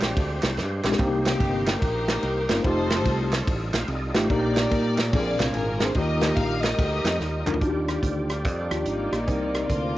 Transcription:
Already playing: G#3 C4 D4 F4 G4 C5
0.01 A#1, snare, clap, ride
0.17 D2, kick, ride
0.43 C2, snare, clap, ride
0.58 G2, snare
0.84 A#1 G#3 C4 D4 G4, snare, clap
0.92 snare
0.97 C2 C3 A#3 C4 D4 G4 C5, kick, ride
1.02 D#4
1.26 A#3 D#4 G4, snare, clap, ride
1.40 G1, kick, ride
1.67 snare, clap, ride
1.80 A#1 D#4 G4 A#4, kick, ride
2.08 snare, clap, ride
2.23 C2, ride
2.47 G1 A#3 C4 D#4 F4 A#4, snare, clap, ride
2.63 F1 G3 A3 D#4 F4 G4 A4 C5, kick, ride
2.90 snare, clap, ride
3.05 C2, kick, ride
3.32 snare, clap, ride
3.47 A1, kick, ride
3.73 A#1 C5 F5, snare, clap, ride
3.88 C2 A4 D#5, ride
4.14 A1 A3 D#4 F4 G4 C5, snare, clap, ride
4.29 A#1 A#2 G3 A#3 D#4 G4 A#4 D5, kick, ride
4.56 snare, clap, ride
4.71 A#2, kick, ride
4.98 snare, clap, ride
5.13 A#1 A#2 G#3 C4 D4 F4 G#4 A4 A#4 D5, kick, ride
5.20 A#4
5.40 C2, snare, clap, ride
5.54 G#1 A#4, ride
5.80 C4 D4 G#4 A#4 C5, snare, clap, ride
5.95 D#2 D#3 G3 A#3 D#4 F4 G4 A#4 C5 D#5, kick, ride
6.01 D#5
6.21 snare, clap, ride
6.37 A#1 F5, kick, ride
6.63 G4 A#4 D#5, snare, clap, ride
6.78 D2, kick, ride
7.04 F2, snare, clap, ride
7.20 D#2, snare
7.46 D2 D4 D#4 F4 A#4, clap, mid tom
7.54 floor tom
7.60 D#2 D#3 G3 A#3 D4 D#4 F4 F#4 G4 D5, kick, closed hi-hat
7.68 G4
7.88 cross-stick, closed hi-hat
8.03 D2, kick, closed hi-hat
8.29 cross-stick, closed hi-hat
8.45 F2 F3 G3 D4, kick, closed hi-hat
8.71 D#2 D4 D#4 F4 G4, cross-stick, closed hi-hat
8.85 G#1 G3 A#3 D#4, closed hi-hat
9.12 A#1, cross-stick, closed hi-hat
9.27 C2 C3 C4 D#4 G#4 A#4 C5 D5, kick, closed hi-hat
9.32 A#4
9.54 cross-stick, closed hi-hat
9.68 D2 A#3 D4 F4, kick, closed hi-hat

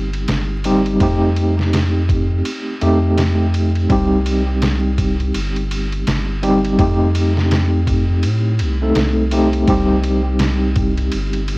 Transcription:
Already playing: G1 G3 C4 D#4 G4
0.13 ride
0.28 G1, snare, ride
0.64 G3 C4 D#4 G4, ride
0.86 ride
1.00 F2 A3 C4 D#4 G4, kick, ride
1.36 ride
1.59 snare
1.73 snare, ride
2.09 kick, ride
2.45 ride
2.81 F2 A3 C4 D#4 G4, ride
3.18 snare, ride
3.54 ride
3.75 ride
3.89 C2 G3 C4 D#4 G4, kick, ride
4.26 ride
4.62 snare, ride
4.98 kick, ride
5.20 ride
5.34 G1, ride
5.56 ride
5.71 ride
5.92 ride
6.07 G1, snare, ride
6.43 G3 C4 D#4 G4, ride
6.65 ride
6.78 F2 A3 C4 D#4 G4, kick, ride
7.15 ride
7.37 snare
7.51 snare, ride
7.87 kick, ride
8.23 A2, ride
8.59 C2, ride
8.82 A3 C4 D#4 A4
8.95 C2, snare, ride
9.31 A3 C4 D#4 G4, ride
9.53 ride
9.67 C2 G3 C4 D#4 G4, kick, ride
10.04 ride
10.39 snare, ride
10.76 kick, ride
10.97 ride
11.12 G1, ride
11.33 ride
11.48 ride

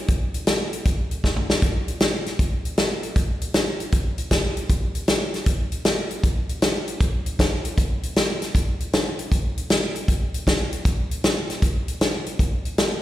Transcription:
0.08 kick, closed hi-hat
0.34 closed hi-hat
0.47 snare, closed hi-hat
0.73 closed hi-hat
0.85 kick, closed hi-hat
1.11 closed hi-hat
1.24 kick, snare
1.36 mid tom
1.50 snare
1.62 kick, closed hi-hat
1.88 closed hi-hat
2.00 snare, closed hi-hat
2.26 snare, closed hi-hat
2.39 kick, closed hi-hat
2.65 closed hi-hat
2.77 snare, closed hi-hat
3.03 closed hi-hat
3.16 kick, closed hi-hat
3.41 closed hi-hat
3.54 snare, closed hi-hat
3.80 closed hi-hat
3.92 kick, closed hi-hat
4.18 closed hi-hat
4.31 kick, snare, closed hi-hat
4.57 closed hi-hat
4.69 kick, closed hi-hat
4.95 closed hi-hat
5.08 snare, closed hi-hat
5.34 snare, closed hi-hat
5.46 kick, closed hi-hat
5.72 closed hi-hat
5.85 snare, closed hi-hat
6.10 closed hi-hat
6.24 kick, closed hi-hat
6.49 closed hi-hat
6.62 snare, closed hi-hat
6.87 closed hi-hat
7.01 kick, closed hi-hat
7.26 closed hi-hat
7.39 kick, snare, closed hi-hat
7.65 closed hi-hat
7.78 kick, closed hi-hat
8.03 closed hi-hat
8.16 snare, closed hi-hat
8.42 snare, closed hi-hat
8.55 kick, closed hi-hat
8.80 closed hi-hat
8.93 snare, closed hi-hat
9.19 closed hi-hat
9.32 kick, closed hi-hat
9.57 closed hi-hat
9.70 snare, closed hi-hat
9.95 closed hi-hat
10.08 kick, closed hi-hat
10.34 closed hi-hat
10.47 kick, snare, closed hi-hat
10.72 closed hi-hat
10.85 kick, closed hi-hat
11.11 closed hi-hat
11.24 snare, closed hi-hat
11.50 snare, closed hi-hat
11.62 kick, closed hi-hat
11.88 closed hi-hat
12.01 snare, closed hi-hat
12.26 closed hi-hat
12.39 kick, closed hi-hat
12.65 closed hi-hat
12.78 snare, closed hi-hat

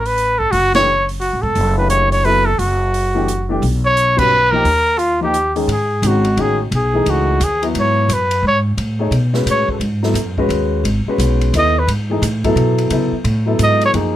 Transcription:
Already playing: A1
0.06 B4, open hi-hat
0.18 open hi-hat
0.39 A4, kick
0.51 F#1 F#4, open hi-hat
0.74 E3 A3 D4 G4 C#5, snare, ride
1.09 open hi-hat
1.20 F#4, open hi-hat
1.33 A1
1.42 E1 A4, kick
1.55 F#1, open hi-hat
1.77 E3 A3 D4 G4 B4
1.90 C#5, closed hi-hat
2.12 C#5, open hi-hat
2.24 F#3 B3 E4 A4 B4, open hi-hat
2.46 A4
2.59 F#1 F#4, open hi-hat
2.94 open hi-hat
3.15 E3 A3 D4 G4
3.28 closed hi-hat
3.49 E3 A3 D4 G4
3.62 B1, open hi-hat
3.86 C#5
3.97 closed hi-hat
4.17 G3 C#4 F#4 B4, kick, crash
4.51 F3 A#3 D#4 G4 A#4
4.64 D#2, open hi-hat
4.98 F4, open hi-hat
5.21 F3 A#3 D#4 G4
5.34 closed hi-hat
5.56 D#3 G#3 C#4 G#4, open hi-hat
5.67 G#2, ride
5.72 G#4
6.02 G#1 D#3 G#3 C#4 F#4, hi-hat pedal, ride
6.07 F#4
6.25 ride
6.37 A1 D#3 G#3 C#4 F#4, ride
6.41 G#4
6.71 B1, ride
6.76 G#4
6.93 E3 A3 D#4 G#4
7.06 C#2, ride
7.10 F#4
7.40 D#2 G#4, hi-hat pedal, ride
7.62 F#3 B3 E4 F#4, ride
7.74 G#2, ride
7.80 C#5
8.09 F#2, hi-hat pedal, ride
8.13 B4
8.31 ride
8.43 G#2
8.47 C#5
8.77 A2, ride
8.99 A3 D#4 G#4 C#5
9.11 B2, ride
9.33 G#3 C#4 F#4 B4, snare
9.46 A2, hi-hat pedal, ride
9.51 C#5
9.68 A4, muted upright bass stroke, kick
9.80 G#2, ride
10.03 F#3 B3 E4 A4, snare
10.14 F#2, hi-hat pedal, ride
10.38 G#3 C#4 F#4 B4, kick
10.49 D#2, ride
10.84 G#1, ride
11.06 G#3 C#4 F#4 B4, muted upright bass stroke
11.18 B1, hi-hat pedal, ride
11.41 ride
11.53 D#2 B3 E4 A4 D#5, hi-hat pedal, ride
11.58 D#5
11.79 B4
11.87 G#2, ride
12.09 E3 A3 D#4 G#4
12.22 A2, hi-hat pedal, ride
12.44 F#3 B3 E4 A4, kick, ride
12.55 B2, ride
12.78 ride
12.90 C#3 F#3 B3 E4 A4, ride
13.12 muted upright bass stroke
13.24 A2, ride
13.46 F#3 B3 E4 A4
13.59 G#2, hi-hat pedal, ride
13.63 D#5
13.81 C#5, ride
13.93 F#2 F3 A#3 D#4 G#4, ride

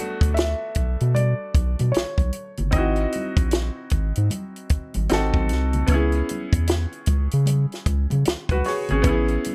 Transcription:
Already playing: A3 B3 D4 F#4 F#5
0.21 D2, kick, closed hi-hat
0.34 E5, closed hi-hat
0.39 snare
0.75 B1, kick, closed hi-hat, muted conga
1.00 B2, closed hi-hat
1.15 D5, closed hi-hat, muted conga, high conga
1.55 B1, kick, closed hi-hat, muted conga
1.79 B2, closed hi-hat, high conga
1.92 C#5, closed hi-hat, muted conga
1.96 B1, snare
2.18 B1, kick, closed hi-hat, high conga
2.33 closed hi-hat
2.57 G1, closed hi-hat, low conga
2.71 G#1 C4 D#4 D#5, kick, closed hi-hat, low conga
2.76 E4 F#4
2.96 closed hi-hat
3.12 closed hi-hat, muted conga, high conga
3.37 A#1, kick, closed hi-hat
3.51 snare, closed hi-hat, muted conga
3.90 G#1, kick, closed hi-hat
4.15 G#2, closed hi-hat
4.30 closed hi-hat, muted conga, high conga
4.56 closed hi-hat
4.69 G#1, kick, closed hi-hat
4.94 G#1, closed hi-hat, high conga
5.09 G#1 C4 D#4 F#4 A4, snare, closed hi-hat, muted conga
5.34 A1, kick, high conga
5.49 C2, snare, closed hi-hat, muted conga
5.73 closed hi-hat, low conga
5.87 C#2 B3 C#4, kick, closed hi-hat, low conga
5.92 E4 G#4
6.12 closed hi-hat
6.29 closed hi-hat, high conga
6.53 E2, kick, closed hi-hat
6.67 snare, closed hi-hat
6.92 closed hi-hat
7.06 C#2, kick, closed hi-hat, muted conga
7.31 C#3, closed hi-hat
7.46 closed hi-hat, muted conga, high conga
7.72 snare, closed hi-hat
7.86 C#2, kick, closed hi-hat
8.10 C#3, closed hi-hat, high conga
8.25 C#2, snare, closed hi-hat, muted conga
8.49 C#2 F#4 B4, kick, closed hi-hat, high conga
8.64 G#4 C#5, snare, open hi-hat, muted conga
8.89 G#1 C#4 G#4, closed hi-hat, low conga
9.02 A1 B3 C#4, kick, closed hi-hat, low conga
9.07 E4 G#4
9.28 closed hi-hat
9.44 closed hi-hat, muted conga, high conga

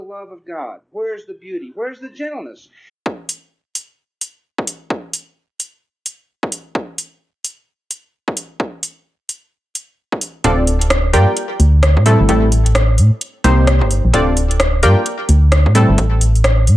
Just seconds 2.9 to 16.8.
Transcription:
3.06 kick
3.29 open hi-hat
3.75 open hi-hat
4.21 open hi-hat
4.58 kick
4.67 open hi-hat
4.90 kick
5.13 open hi-hat
5.60 open hi-hat
6.06 open hi-hat
6.43 kick
6.52 open hi-hat
6.75 kick
6.98 open hi-hat
7.44 open hi-hat
7.91 open hi-hat
8.28 kick
8.37 open hi-hat
8.60 kick
8.83 open hi-hat
9.29 open hi-hat
9.75 open hi-hat
10.12 kick
10.21 open hi-hat
10.44 D1 C4 D4 F4 A4 D5, kick, closed hi-hat
10.67 open hi-hat
10.81 closed hi-hat
10.90 cross-stick, closed hi-hat
11.13 G2 F4 G4 A#4 D5 G5, open hi-hat
11.37 closed hi-hat
11.60 D2, open hi-hat
11.83 cross-stick, closed hi-hat
11.97 A2, kick
12.06 G3 A3 C4 E4 A4, open hi-hat
12.20 G1
12.29 A1 G3 A3 C4 E4 A4, kick, closed hi-hat
12.52 open hi-hat
12.66 closed hi-hat
12.75 cross-stick, closed hi-hat
12.98 A2, open hi-hat
13.21 closed hi-hat
13.44 C2 A#3 C4 D#4 G4 C5, open hi-hat
13.67 cross-stick, closed hi-hat
13.81 G1, kick
13.91 open hi-hat
14.05 A#1
14.13 C4 D4 F4 A4 D5, kick, closed hi-hat
14.37 open hi-hat
14.51 closed hi-hat
14.60 cross-stick, closed hi-hat
14.83 G2 F4 G4 A#4 D5 G5, open hi-hat
15.06 closed hi-hat
15.29 D2, open hi-hat
15.52 cross-stick, closed hi-hat
15.66 A2, kick
15.75 G3 A3 C4 E4 A4, open hi-hat
15.89 G1
15.98 A1, kick, closed hi-hat
16.21 open hi-hat
16.35 open hi-hat
16.44 cross-stick, closed hi-hat
16.67 A2, open hi-hat

